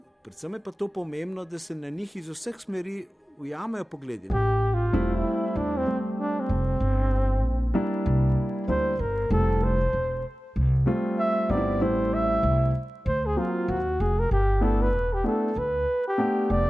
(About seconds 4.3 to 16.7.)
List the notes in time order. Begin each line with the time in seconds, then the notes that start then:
4.31 A1 G4
4.74 F4
4.92 E1 G3 A3 C4 E4
5.15 E4
5.55 E2 D4
5.77 C4
5.87 G3 A3 C4 G4
6.20 D4
6.40 C4
6.49 F1
6.80 G1
7.43 A#1
7.74 G3 A#3 D4 E4
8.06 C2
8.68 D2 G3 A#3 D4 E4 C5
8.99 G1 A#4
9.30 F1 G3 A3 C4 E4 A4
9.64 C5
9.93 E1
10.56 C2
10.86 G3 A3 C4 F4
11.19 E5
11.49 G1 G3 B3 C4 D#4 D5
11.57 E4
11.80 A1 G3 A3 C4 E4 C5
12.14 E5
12.43 C2
13.06 D2 C5
13.26 G#4
13.36 F#3 A#3 C4 F4
13.68 D#2 F#4
14.00 F1 G#4
14.19 A#4
14.31 G1 G4
14.61 A3 B3 D4 E4 A4
14.82 B4
14.93 E1
15.13 G4
15.24 A3 B3 D4 E4 A4
15.56 D2 B4
16.08 G4
16.18 A3 B3 D4 G4
16.50 F1 D5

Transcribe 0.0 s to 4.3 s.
predvsem je pa to pomembno, da se na njih iz vseh smeri ujamejo pogledi.